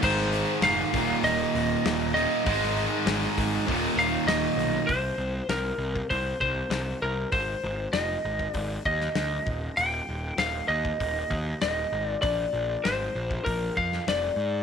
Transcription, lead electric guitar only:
0.04 C5
0.63 F5
1.24 D#5
2.14 D#5
3.99 F5
4.28 D#5
4.87 C5
5.50 A#4
6.10 C5
6.41 C5
7.02 A#4
7.32 C5
7.93 D#5
8.53 D5
8.86 D#5
9.77 G5
10.39 F5
10.68 D#5
11.62 D#5
12.07 D5
12.22 D5
12.84 C5
13.45 A#4
13.77 F5
14.09 D5

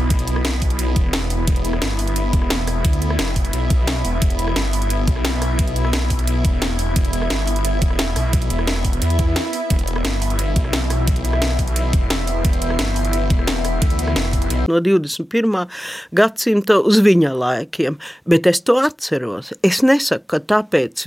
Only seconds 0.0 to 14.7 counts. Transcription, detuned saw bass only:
Already playing: B1
0.96 E1
1.47 E1
1.82 G1
2.33 E1
2.85 D2
3.19 F1
3.53 B1
4.05 E1
4.22 E1
4.56 G1
5.08 B1
6.45 E1
6.96 E1
7.30 G1
7.82 E1
8.16 B1
8.50 E1
9.02 E2
9.70 E1
10.05 G1
10.56 B1
11.93 E1
12.45 E1
12.79 G1
13.30 E1
13.82 D2
14.16 F1
14.50 B1

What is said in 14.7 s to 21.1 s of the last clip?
no 21. gadsimta uz viņa laikiem, bet es to atceros atceros. Es nesaku, ka tāpēc,